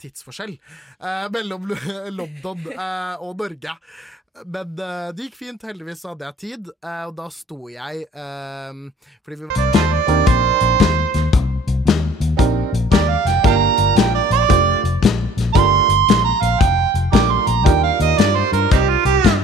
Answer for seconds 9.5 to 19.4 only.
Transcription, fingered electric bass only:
9.56 C2
9.74 D#2
10.08 D#2
10.27 A#1
10.61 A#1
10.80 D#2
11.14 D#2
11.33 C2
11.67 C2
11.86 D#2
12.20 D#2
12.39 A#1
12.73 A#1
12.92 D#2
13.25 F1
13.44 G1
13.78 G1
13.96 A#1
14.30 A#1
14.50 F1
14.84 F1
15.02 A#1
15.37 A#1
15.55 G1
15.89 G1
16.09 A#1
16.42 A#1
16.61 F1
16.94 F1
17.13 A#1
17.47 A#1
17.66 D#2
18.00 D#2
18.18 G2
18.52 G2
18.72 C2
19.05 C2
19.25 G2

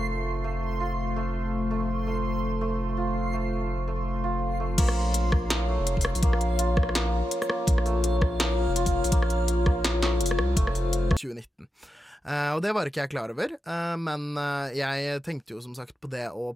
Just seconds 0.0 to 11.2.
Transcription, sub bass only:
Already playing: F1
4.78 A#1
5.79 F1
6.15 A#1
6.23 A#1
7.67 A#1
8.68 F1
9.04 A#1
9.12 A#1
10.20 F1
10.38 C2
10.56 F1

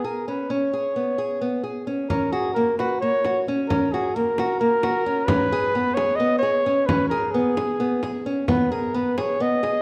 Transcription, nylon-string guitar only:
0.04 G#4
0.28 C#4
0.50 C#4
0.73 G#4
0.96 B3
1.18 G#4
1.41 B3
1.64 G#4
1.87 C#4
2.10 C#4
2.33 F#4
2.56 A#3
2.80 F#4
3.02 A#3
3.25 F#4
3.48 C#4
3.70 C#4
3.94 F#4
4.16 A#3
4.39 F#4
4.61 A#3
4.83 F#4
5.06 C#4
5.29 C#4
5.52 G#4
5.75 B3
5.97 G#4
6.20 B3
6.43 G#4
6.66 C#4
6.89 C#4
7.11 G#4
7.34 B3
7.57 G#4
7.80 B3
8.03 G#4
8.26 C#4
8.48 B3
8.72 G#4
8.94 B3
9.18 G#4
9.40 B3
9.63 G#4

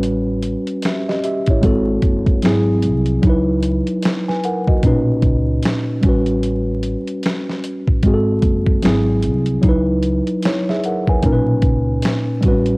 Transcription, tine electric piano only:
Already playing: G3 C#4 F#4 B4
0.86 G4 E5
1.09 G4 D#5
1.24 G4 E5
1.50 E4 C#5
1.61 G#3 C4 F#4 A4
2.43 F#3 C4 E4 G#4
3.22 F#3 D#4
3.27 E4 B4
4.28 B4 G#5
4.45 A#4 F#5
4.68 F#4 D#5
4.84 A#2 C#4 D#4 B4
6.01 G3 C#4
6.06 F#4 B4
8.04 G#3 C4 F#4 G#4
8.14 A4
8.82 F#3 C4 E4 G#4
9.62 F#3 D#4
9.67 E4 B4
10.46 E4 C#5
10.70 G#4 E5
10.86 A#4 F#5
11.09 B4 G#5
11.22 A#2 C#4 D#4 A#4
11.32 B4
12.41 G3 C4
12.46 F#4 B4
12.50 C#4

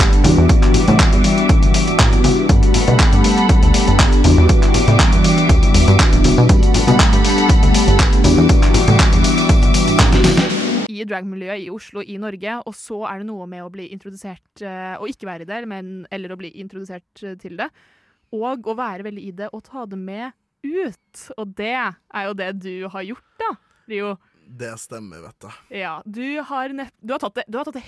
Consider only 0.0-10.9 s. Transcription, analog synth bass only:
Already playing: G1
0.24 E2
0.38 E2
0.88 A2
1.13 E2
1.88 A2
1.99 A2
2.49 G2
2.88 B2
3.13 G2
3.49 D2
3.63 D2
3.88 G1
4.24 E2
4.38 E2
4.88 A2
5.13 E2
5.49 D2
5.75 E1
5.88 G2
6.13 E1
6.38 B2
6.49 G2
6.88 B2
7.13 G2
7.49 D2
7.63 D2
7.88 G1
8.25 E2
8.38 E2
8.88 A2
9.13 E2
9.88 A2
9.99 A2

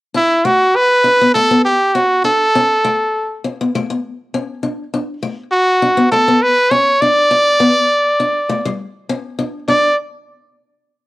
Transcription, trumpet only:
0.16 E4
0.45 F#4
0.76 B4
1.34 A4
1.65 G4
1.95 F#4
2.24 A4
5.52 F#4
6.11 A4
6.42 B4
6.71 C#5
7.01 D5
9.69 D5

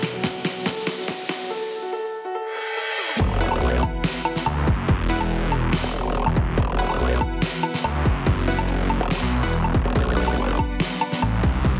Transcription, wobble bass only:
3.19 E1
3.62 B1
5.84 E1
6.05 E1
6.58 E1
7.00 B1
9.01 E1
9.85 E1
9.96 B1
10.38 F#1

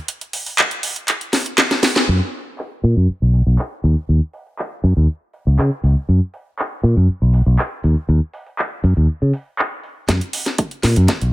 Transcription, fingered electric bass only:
2.09 F#2
2.84 A#2
2.97 F#2
3.09 muted fingered electric bass stroke
3.22 B1
3.47 B1
3.84 D#2
4.09 D#2
4.84 F#2
4.97 D#2
5.47 C#2
5.59 C#3
5.83 C#2
6.09 F#2
6.83 A#2
6.97 F#2
7.09 muted fingered electric bass stroke
7.22 B1
7.46 B1
7.84 D#2
8.09 D#2
8.84 F#2
8.97 D#2
9.22 C#3
10.09 F#2
10.84 A#2
10.97 F#2
11.09 muted fingered electric bass stroke
11.22 B1

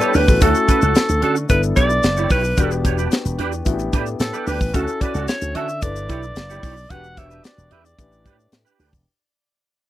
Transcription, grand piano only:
Already playing: G3 B3 D4 E4
0.02 A4 C#5
0.15 G4 B4
0.28 F#4 A4
0.41 A3 C#4 E4 F#4
1.49 B3 D4 E4 A4
2.57 B3 D4 F#4 G4
3.65 B3 D4 E4 F#4
3.73 G4
4.74 C#4 E4 F#4 A4
5.82 D4 E4 A4 B4
6.90 D4 F#4 G4 B4
7.98 D4 E4 G4 B4

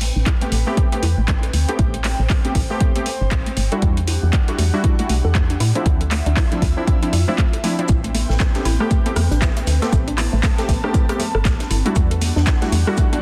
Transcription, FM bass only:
Already playing: A1
0.16 A1
0.52 A1
1.03 E2
1.18 A1
1.53 D2
1.79 A1
2.19 A1
2.55 A1
3.21 G1
3.32 A1
3.57 G1
3.82 E2
4.23 E2
4.59 E2
5.10 B1
5.25 E2
5.60 A2
5.86 D2
6.26 D2
6.62 D2
7.13 F2
7.89 A1
8.30 A1
8.65 A1
9.16 E2
9.31 A1
9.67 D2
9.93 A1
10.33 A1
10.69 A1
11.35 G1
11.45 A1
11.71 G1
11.96 E2
12.36 E2
12.72 E2

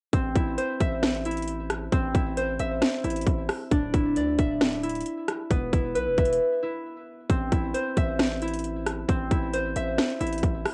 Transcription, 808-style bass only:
0.13 A1
0.36 A1
0.80 A1
1.92 A1
2.15 A1
2.59 A1
3.04 A1
3.27 A1
3.71 D1
3.94 D1
4.16 D2
4.39 D1
5.51 E1
5.73 E1
5.95 B1
6.07 E1
6.18 E1
7.30 A1
7.52 A1
7.97 A1
9.09 A1
9.31 A1
9.76 A1
10.21 A1
10.43 A1

